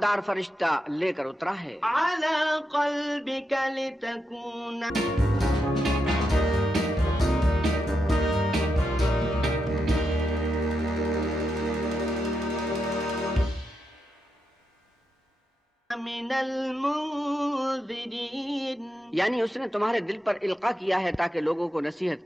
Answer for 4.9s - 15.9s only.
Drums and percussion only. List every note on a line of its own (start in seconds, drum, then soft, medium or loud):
4.95 snare loud
4.95 closed hi-hat loud
4.95 tambourine loud
5.07 snare soft
5.18 kick medium
5.18 closed hi-hat medium
5.40 kick medium
5.40 snare medium
5.40 tambourine medium
5.53 snare medium
5.75 snare medium
5.85 snare medium
5.85 tambourine medium
6.09 snare loud
6.20 snare medium
6.29 kick loud
6.29 closed hi-hat medium
6.29 tambourine medium
6.53 closed hi-hat medium
6.75 snare loud
6.75 closed hi-hat medium
6.75 tambourine medium
6.87 snare soft
6.97 kick medium
6.97 closed hi-hat medium
7.19 kick medium
7.19 closed hi-hat medium
7.19 tambourine medium
7.42 kick loud
7.42 closed hi-hat medium
7.64 snare loud
7.64 closed hi-hat medium
7.64 tambourine medium
7.87 closed hi-hat medium
8.09 kick loud
8.09 closed hi-hat medium
8.09 tambourine medium
8.32 closed hi-hat medium
8.54 snare loud
8.54 closed hi-hat medium
8.54 tambourine medium
8.76 kick medium
8.76 closed hi-hat medium
8.99 kick medium
8.99 snare medium
8.99 tambourine medium
9.22 high tom medium
9.33 high tom medium
9.44 mid tom medium
9.44 tambourine medium
9.67 floor tom medium
9.78 floor tom medium
9.89 kick loud
9.89 crash loud
9.89 tambourine medium
10.11 crash soft
10.19 ride soft
10.28 crash soft
10.37 ride soft
10.45 crash soft
10.53 ride soft
10.62 crash soft
10.71 ride medium
10.79 crash soft
10.88 ride medium
10.96 crash medium
11.05 ride medium
11.14 crash medium
11.22 ride medium
11.31 crash medium
11.40 ride medium
11.48 crash medium
11.57 ride medium
11.65 crash medium
11.74 ride medium
11.82 crash medium
11.91 ride medium
11.99 crash medium
12.08 ride medium
12.16 crash medium
12.25 ride medium
12.33 crash medium
12.42 ride medium
12.50 crash medium
12.58 ride medium
12.67 crash medium
12.75 ride medium
12.83 crash medium
12.92 ride medium
13.00 crash medium
13.09 ride medium
13.17 crash loud
13.36 kick loud
13.36 crash medium